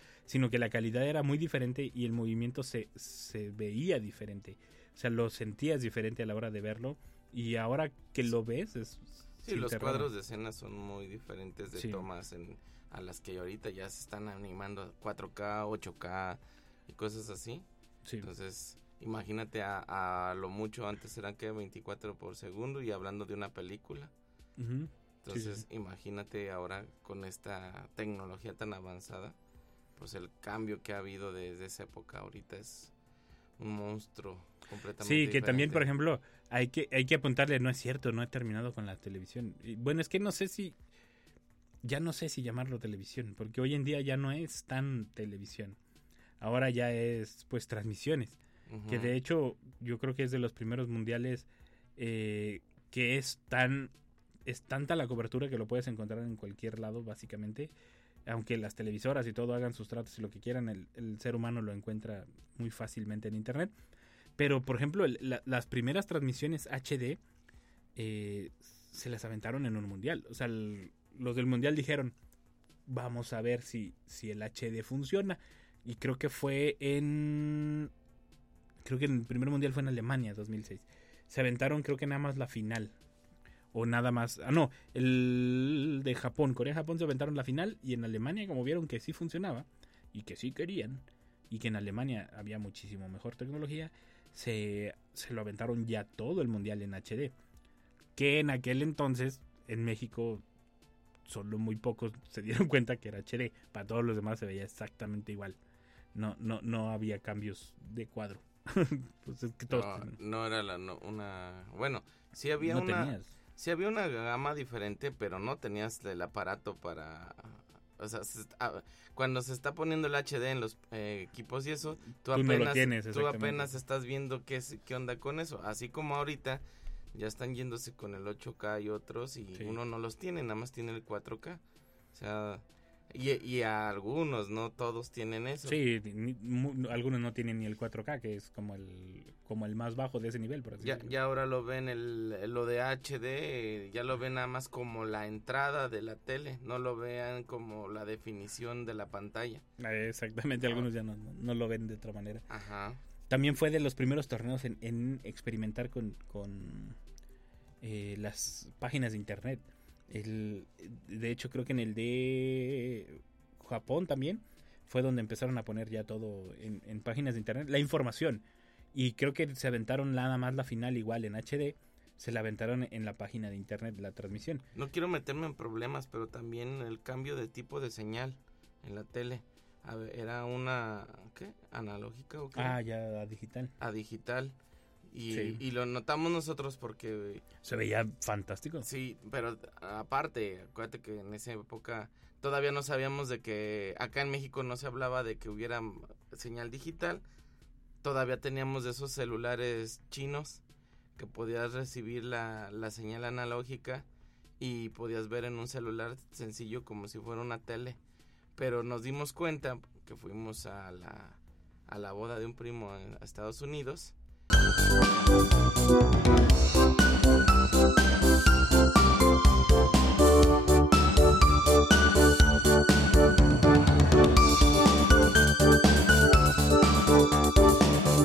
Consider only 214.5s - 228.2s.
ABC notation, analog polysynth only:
X:1
M:4/4
L:1/16
Q:1/4=122
K:Dmix
V:1 name="Analog polysynth"
z2 [GB] [B,DGB] z2 [B,DGB] z3 [FB] [B,EFB] z2 [B,EFB] z | z2 [CEGc] z3 [CEGc] z3 [CEGc] z3 [CEGc] z | z2 [C=FAc] z3 [CFAc] z3 [CFAc] z3 [D^FAd]2- | [DFAd] z [DFAd] z3 [DFAd] z3 [DFAd] z3 [DFAd] z |
z2 [DFAd] z3 [DFAd] z3 [DFAd] z3 [DFAd] z | z2 [Ad] [DGAd] z2 [DGAc] z3 [DGAd] z3 [Ad] [DGAe] | z2 [Ad] [DGAd] z2 [DGAB] z3 [DGAd] z3 [Ad] [DGAd] |]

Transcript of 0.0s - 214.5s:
sino que la calidad era muy diferente y el movimiento se, se veía diferente. O sea, lo sentías diferente a la hora de verlo y ahora que lo ves es... Sí, los cuadros de escena son muy diferentes de Sí. tomas en, a las que ahorita ya se están animando a 4K, 8K y cosas así. Sí. Entonces, imagínate a, a lo mucho antes eran que 24 por segundo y hablando de una película. Entonces, sí. imagínate ahora con esta tecnología tan avanzada, pues el cambio que ha habido desde esa época ahorita es un monstruo completamente Sí, que también, por ejemplo, hay que, hay que apuntarle, no es cierto, no he terminado con la televisión. Y, bueno, es que no sé si, ya no sé si llamarlo televisión, porque hoy en día ya no es tan televisión. Ahora ya es, pues, transmisiones. Que de hecho, yo creo que es de los primeros mundiales eh, que es tan, es tanta la cobertura que lo puedes encontrar en cualquier lado, básicamente. Aunque las televisoras y todo hagan sus tratos y lo que quieran, el, el ser humano lo encuentra muy fácilmente en internet. Pero, por ejemplo, el- la- las primeras transmisiones HD eh, se las aventaron en un mundial. O sea, el- los del mundial dijeron, vamos a ver si, si el HD funciona. Y creo que fue en... Creo que el primer mundial fue en Alemania, 2006. Se aventaron creo que nada más la final. O nada más... Ah, no, el de Japón. Corea-Japón se aventaron la final. Y en Alemania, como vieron que sí funcionaba y que sí querían, y que en Alemania había muchísimo mejor tecnología, se, se lo aventaron ya todo el mundial en HD. Que en aquel entonces, en México, solo muy pocos se dieron cuenta que era HD. Para todos los demás se veía exactamente igual. No, no, no había cambios de cuadro. pues es que todos no, tienen- no era la no- una bueno sí había no una tenías. sí había una gama diferente pero no tenías el aparato para o sea se está- cuando se está poniendo el HD en los eh, equipos y eso tú Tú no lo apenas tienes, tú apenas estás viendo qué es- qué onda con eso así como ahorita ya están yéndose con el 8K y otros y Sí. uno no los tiene nada más tiene el 4K o sea y, y a algunos no todos tienen eso Sí, ni- mu- algunos no tienen ni el 4K, que es como el, como el más bajo de ese nivel, por así Ya, decirlo. ya ahora lo ven el, lo de HD, ya lo ven nada más como la entrada de la tele, no lo vean como la definición de la pantalla. Ah, Exactamente, algunos ya no, no- no lo ven de otra manera. Ajá. También fue de los primeros torneos en, en experimentar con, con eh, las páginas de internet. El, de hecho, creo que en el de Japón también fue donde empezaron a poner ya todo en, en páginas de internet, la información. Y creo que se aventaron nada más la final igual en HD, se la aventaron en la página de internet de la transmisión. No quiero meterme en problemas, pero también el cambio de tipo de señal en la tele. A ver, era una, ¿qué? ¿Analógica o qué? Ah, ya a digital. A digital. Y, Sí. y lo notamos nosotros porque Se veía fantástico. Sí, pero aparte, acuérdate que en esa época todavía no sabíamos de que acá en México no se hablaba de que hubiera señal digital. Todavía teníamos de esos celulares chinos que podías recibir la, la señal analógica y podías ver en un celular sencillo como si fuera una tele. Pero nos dimos cuenta que fuimos a la, a la boda de un primo en a Estados Unidos